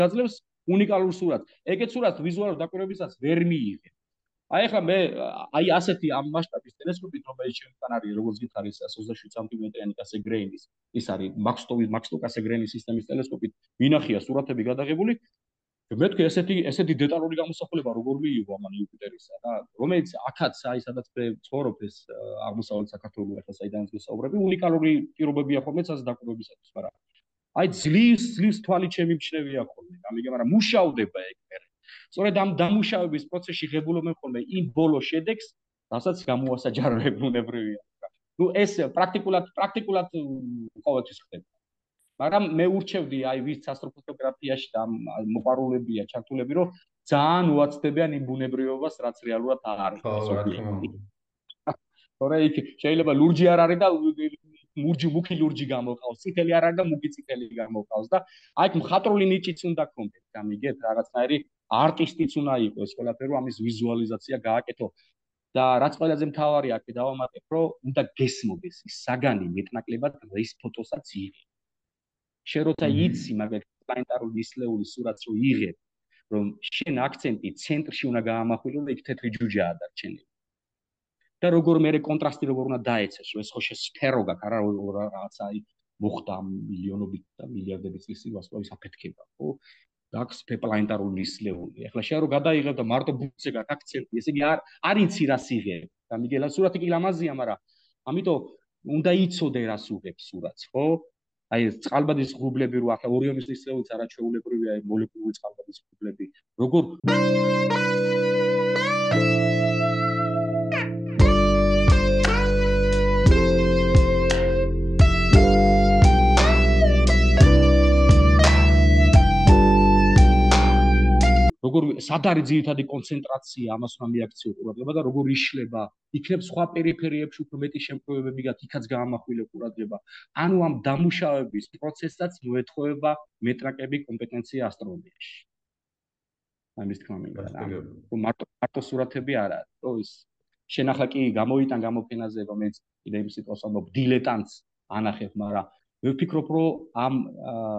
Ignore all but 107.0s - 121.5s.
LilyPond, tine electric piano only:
\new Staff \with { instrumentName = "Tine electric piano" } { \time 6/8 \key c \major \tempo 4. = 58 <c g d' e' d''>2. | <bes, f d' e' a' c''>2. | <g d' f' a' d''>2. | <f c' e' g' aes' a'>2. |
<g d' f' g' a' bes' b'>2. | <c g d' e' b'>2. | <g d' f' g' a' b'>2. | }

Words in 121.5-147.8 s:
როგორ სად არის ძირითადი კონცენტრაცია ამას უნდა მიაქციო ყურადღება და როგორ იშლება? იქნებ სხვა პერიფერიებში უფრო მეტი შემთხვევები გათ იქაც გაამახვილე ყურადღება. ანუ ამ დამუშავების პროცესსაც მოეთხოვება მეტრაკები კომპეტენცია ასტრონომიაში. ამის თქმა მინდა რომ მარტო მარტო სურათები არა რო ის შენახა კი გამოიტან გამოფენაზე რომელიც კიდე იმ სიტყვას ამბობ დილეტანტს ანახებ მაგრამ მე ვფიქრობ, რომ ამ